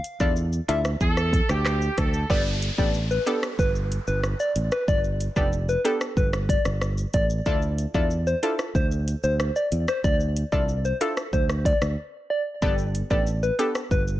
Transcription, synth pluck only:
0.20 D4 E4 F4 A4
0.68 D4 E4 F4 A4
2.30 B3 D4 G4 A4
2.78 B3 D4 G4 A4
3.26 B3 D4 G4 A4
5.36 B3 D4 G4 A4
5.85 B3 D4 G4 A4
7.46 D4 E4 F4 A4
7.94 D4 E4 F4 A4
8.43 D4 E4 F4 A4
10.52 D4 E4 F4 A4
11.01 D4 E4 F4 A4
12.62 B3 D4 G4 A4
13.10 B3 D4 G4 A4
13.59 B3 D4 G4 A4

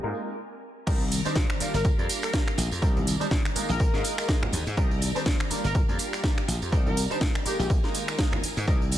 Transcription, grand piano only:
0.03 G#3 A#3 D#4 F4 A#4
0.87 G3 C4 D4 D#4 A#4
1.25 G3 C4 D4 D#4 C5
1.60 G3 A#3 D4 F4 A#4
1.98 G3 A#3 D4 F4 A#4
2.33 G3 A#3 D4 F4 A#4
2.82 G3 C4 D4 D#4 A#4
3.20 G3 C4 D4 D#4 C5
3.55 G#3 A#3 D#4 F4 A#4
3.93 G#3 A#3 D#4 F4 A#4
4.28 G#3 A#3 D#4 F4 A#4
4.77 G3 C4 D4 D#4 A#4
5.15 G3 C4 D4 D#4 C5
5.50 G3 A#3 D4 F4 A#4
5.88 G3 A#3 D4 F4 A#4
6.23 G3 A#3 D4 F4 A#4
6.72 G3 C4 D4 D#4 A#4
7.10 G3 C4 D4 D#4 C5
7.45 G#3 A#3 D#4 F4 A#4
7.84 G#3 A#3 D#4 F4 A#4
8.19 G#3 A#3 D#4 F4 A#4
8.67 G3 C4 D4 D#4 A#4

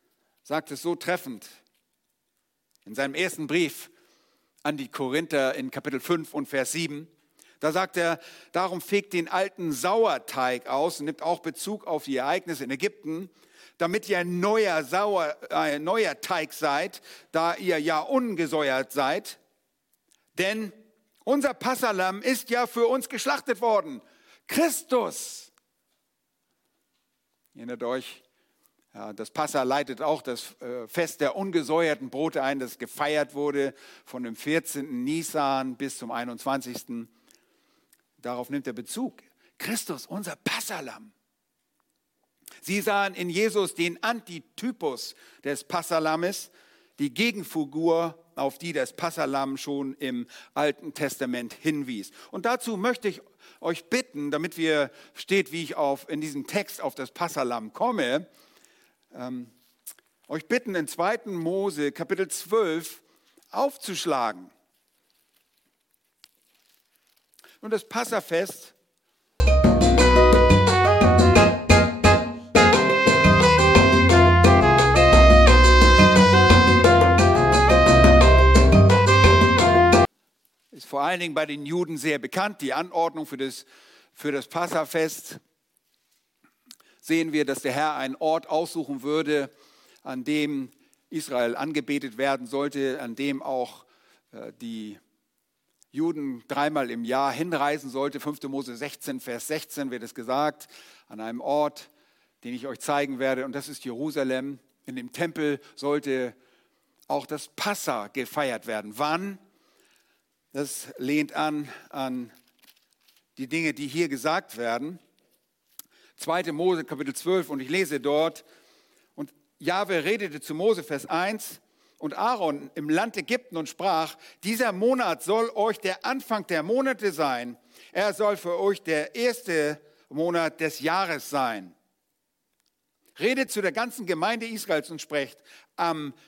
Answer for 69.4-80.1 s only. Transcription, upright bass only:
Already playing: C2
69.64 B1
70.49 F#2
71.01 F2
71.35 F2
71.69 F2
72.03 F2
72.55 F2
73.24 D#2
73.75 F2
74.61 C2
75.12 B1
75.98 F#2
76.49 F2
77.35 C2
77.87 C2
78.71 G2
79.23 F2

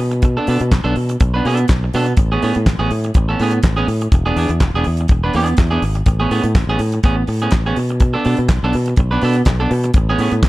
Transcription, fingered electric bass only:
Already playing: B2
0.48 B2
0.61 B2
0.72 B1
0.84 B1
0.97 B2
1.21 B1
1.45 B2
1.70 B1
1.94 B2
2.18 A1
2.43 A2
2.56 A2
2.66 A1
2.79 A1
2.91 A2
3.15 A1
3.40 A2
3.64 A1
3.88 A2
4.12 E1
4.36 E2
4.49 E2
4.61 E1
4.74 E1
4.87 E2
5.10 E1
5.34 E2
5.58 E2
5.82 G#1
6.06 A1
6.31 A2
6.44 A2
6.55 A1
6.67 A1
6.79 A2
7.04 A1
7.28 A2
7.53 A1
7.77 B2
8.26 B2
8.38 B2
8.49 B1
8.63 B1
8.75 B2
8.98 B1
9.22 B2
9.46 B1
9.71 B2
9.94 A1
10.18 A2
10.32 A2
10.43 A1

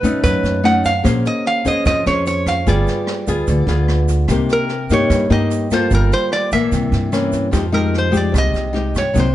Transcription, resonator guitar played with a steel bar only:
Already playing: B4
0.24 B4
0.65 F#5
0.86 F5
1.27 D#5
1.47 F5
1.68 D#5
1.87 D#5
2.07 C#5
2.27 C#5
2.48 F5
2.69 D5
4.53 A#4
4.93 C#5
5.32 D#5
5.74 C5
5.95 A#4
6.13 C5
6.33 D5
6.53 E5
7.74 A#4
7.98 C5
8.17 D5
8.38 D#5
8.98 C#5
9.20 C5

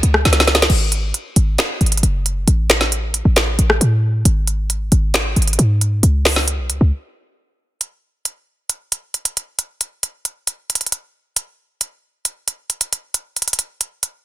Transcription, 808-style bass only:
0.03 C#2
0.25 C#2
0.70 G#1
1.36 G#1
1.81 G#1
2.03 F#1
2.48 A1
3.25 A1
3.59 A1
3.81 A2
4.25 G#1
4.92 G#1
5.36 G#1
5.59 G#2
6.03 C#2
6.59 B1
6.70 C#2
6.81 C#2

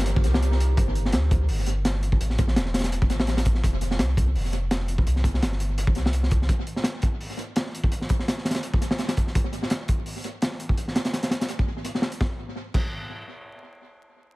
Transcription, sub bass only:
Already playing: G1
0.24 C2
0.77 G1
1.14 D2
1.49 G1
2.21 A1
2.56 E1
3.10 A1
3.63 F1
4.00 C2
4.35 F1
5.07 C2
5.42 G1
5.96 C2

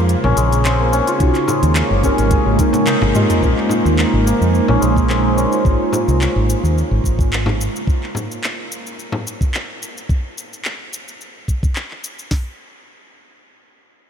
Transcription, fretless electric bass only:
Already playing: F2
0.24 A#1
0.37 A#1
1.20 B1
1.63 D#2
1.91 F#1
2.18 G#1
2.46 G#1
3.02 G#1
3.15 G#2
3.43 A#1
3.85 D#2
4.13 G#1
4.41 F2
4.69 A#1
4.82 A#1
5.65 G#1
6.08 C2
6.36 G#1
6.63 D#2
6.91 G#1
7.04 G#1

